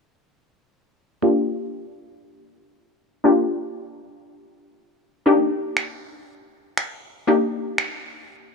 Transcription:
1.22 A#3 D4 F4 G4
3.24 A#3 D4 F4 G4
5.26 A#3 D4 D#4 G4
5.77 finger snap
6.77 finger snap
7.27 A#3 D4 D#4 G4
7.78 finger snap

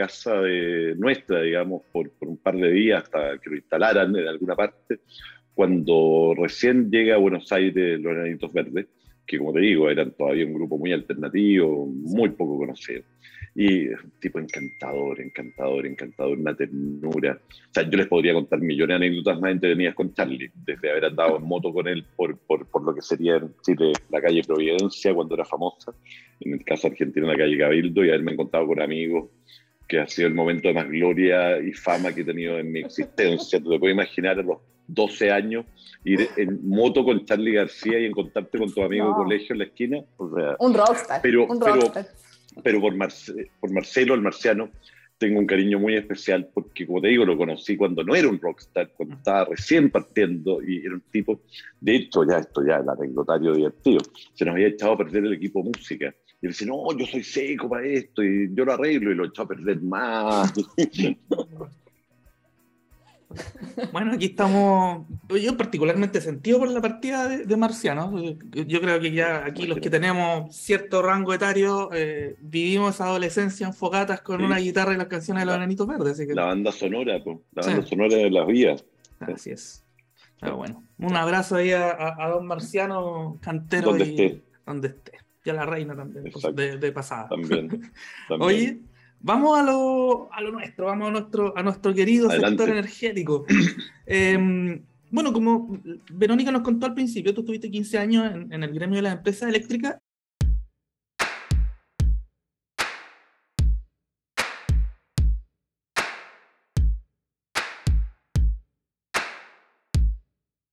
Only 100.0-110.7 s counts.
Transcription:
100.41 kick
101.20 clap
101.51 kick
102.00 kick
102.79 clap
103.59 kick
104.38 clap
104.69 kick
105.18 kick
105.97 clap
106.77 kick
107.56 clap
107.87 kick
108.36 kick
109.15 clap
109.95 kick

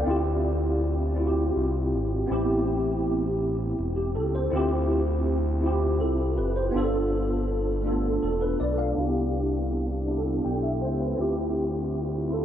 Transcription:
Already playing: G5
0.04 D2 C4 E4 F4
0.10 G4
1.15 C4 E4 F4
1.20 F#4
1.27 G4
1.56 C2
1.93 G#1
2.26 B3 C4 E4
2.31 A1 G4
3.79 E1
3.96 G4
4.15 C#2 A4
4.35 C5
4.50 D2 C4 E4 F4
4.56 G4
5.60 C4 E4 F4
5.66 G4
6.00 C2 A4
6.38 F#1 B4
6.56 C5
6.71 G1 B3 D4 F4
6.77 A4
7.82 A3 D4 F4
7.87 B3 A4
8.22 E1 A4
8.41 B4
8.60 B1 D5
8.78 F5
8.94 C2 B3 D4 E4
8.99 F#4
9.06 G4
10.05 B3 D4 E4
10.10 G4
10.17 A4
10.45 B1 G5
10.63 E5
10.81 C#2 C5
11.00 B4
11.15 D2 C4 E4
11.19 F4 G4
12.27 C4 E4 F4
12.33 A4

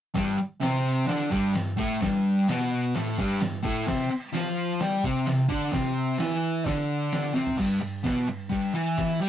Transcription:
0.14 G2 G3, kick, snare, open hi-hat
0.39 muted distorted electric guitar stroke
0.61 C3 C4, snare, open hi-hat
1.07 D3 D4, snare, open hi-hat
1.30 G2 G3, kick
1.55 G2, snare, open hi-hat
1.77 A2 A3, kick
2.01 G2 G3, kick, snare, open hi-hat
2.48 B2 B3, snare, open hi-hat
2.95 A2 A3, snare, open hi-hat
3.18 G2 G3, kick
3.41 G2, snare, open hi-hat
3.63 A2 A3, kick
3.87 C3 C4, kick, snare, crash
4.11 muted distorted electric guitar stroke
4.33 F3 F4, snare, open hi-hat
4.80 G3 G4, snare, open hi-hat
5.04 C3 C4, kick
5.27 C3, snare, open hi-hat
5.48 D3 D4, kick
5.72 C3 C4, kick, snare, open hi-hat
6.18 E3 E4, snare, open hi-hat
6.66 D3 D4, kick, snare, open hi-hat
7.12 snare, open hi-hat
7.34 C3 C4, snare
7.47 floor tom
7.57 G2 G3, kick, crash
7.81 G2
8.04 B2 B3, kick, snare, crash
8.27 G2
8.49 G2 G3, kick, crash
8.73 E3 E4
8.97 kick, snare, crash
9.20 G3 G4

